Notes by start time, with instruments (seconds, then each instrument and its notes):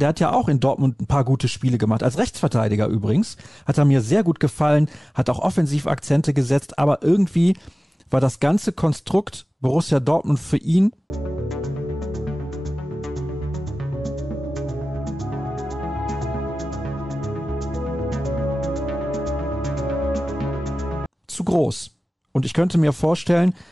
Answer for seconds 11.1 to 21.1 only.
Already playing: analog synth pad D2 D3 F#4 A4
11.13 synth arpeggio sound D2, soft synth lead C#5, cabasa
11.25 synth arpeggio sound F#3
11.38 synth arpeggio sound A2, soft synth lead B4
11.51 synth arpeggio sound D3, cabasa
11.64 synth arpeggio sound C#3, soft synth lead A4, cabasa
11.76 synth arpeggio sound D3
11.89 synth arpeggio sound D2
12.02 synth arpeggio sound F#3, high conga, cabasa
12.14 synth arpeggio sound A2, cabasa
12.27 synth arpeggio sound D3, high conga
12.40 synth arpeggio sound C#3
12.53 synth arpeggio sound D3, cabasa
12.65 synth arpeggio sound D2, cabasa
12.78 synth arpeggio sound F#3
12.91 synth arpeggio sound A2
13.04 synth arpeggio sound D3, cabasa
13.16 synth arpeggio sound C#3, cabasa
13.29 synth arpeggio sound D3
13.42 synth arpeggio sound D2
13.54 synth arpeggio sound F#3, cabasa
13.67 analog synth pad C#2 C#3 E4 G#4, synth arpeggio sound G#2, cabasa
13.80 synth arpeggio sound C#3
13.92 synth arpeggio sound B2, soft synth lead C#5
14.05 synth arpeggio sound C#3, high conga, cabasa
14.18 synth arpeggio sound C#2, soft synth lead D5, cabasa
14.31 synth arpeggio sound E3, high conga
14.44 synth arpeggio sound G#2
14.56 synth arpeggio sound C#3, cabasa
14.69 synth arpeggio sound B2, soft synth lead E5, cabasa
14.81 synth arpeggio sound C#3
14.94 synth arpeggio sound C#2
15.07 synth arpeggio sound E3, high conga, cabasa
15.19 synth arpeggio sound G#2, soft synth lead F#5, cabasa
15.32 synth arpeggio sound C#3
15.45 synth arpeggio sound B2
15.58 synth arpeggio sound C#3, cabasa
15.70 synth arpeggio sound C#2, soft synth lead G#5, cabasa
15.83 synth arpeggio sound E3
15.96 synth arpeggio sound G#2
16.09 synth arpeggio sound C#3, high conga, cabasa
16.21 synth arpeggio sound B2, soft synth lead E5, cabasa
16.34 synth arpeggio sound C#3, high conga
16.47 synth arpeggio sound C#2
16.59 synth arpeggio sound E3, cabasa
16.72 synth arpeggio sound G#2, cabasa
16.85 synth arpeggio sound C#3
16.98 synth arpeggio sound C#2
17.10 synth arpeggio sound C#3, cabasa
17.23 synth arpeggio sound G#2, cabasa
17.36 synth arpeggio sound E3
17.48 synth arpeggio sound C#2
17.61 synth arpeggio sound C#2, cabasa
17.74 synth arpeggio sound C#2, soft synth lead B4, cabasa
17.86 synth arpeggio sound E3
17.99 synth arpeggio sound G#2
18.12 synth arpeggio sound C#3, high conga, cabasa
18.25 synth arpeggio sound B2, soft synth lead C#5, cabasa
18.38 synth arpeggio sound C#3, high conga
18.50 synth arpeggio sound C#2
18.63 synth arpeggio sound E3, cabasa
18.76 synth arpeggio sound G#2, soft synth lead D5, cabasa
18.88 synth arpeggio sound C#3
19.01 synth arpeggio sound B2
19.14 synth arpeggio sound C#3, high conga, cabasa
19.26 synth arpeggio sound C#2, cabasa
19.39 synth arpeggio sound E3
19.52 synth arpeggio sound G#2
19.64 synth arpeggio sound C#3, cabasa
19.77 synth arpeggio sound B2, soft synth lead C#5, cabasa
19.90 synth arpeggio sound C#3
20.02 synth arpeggio sound C#2
20.15 synth arpeggio sound E3, high conga, cabasa
20.28 synth arpeggio sound G#2, soft synth lead G#4, cabasa
20.40 synth arpeggio sound C#3, high conga
20.53 synth arpeggio sound B2
20.66 synth arpeggio sound C#3, cabasa
20.79 synth arpeggio sound C#2, cabasa
20.91 synth arpeggio sound E3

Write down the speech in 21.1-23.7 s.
zu groß. Und ich könnte mir vorstellen,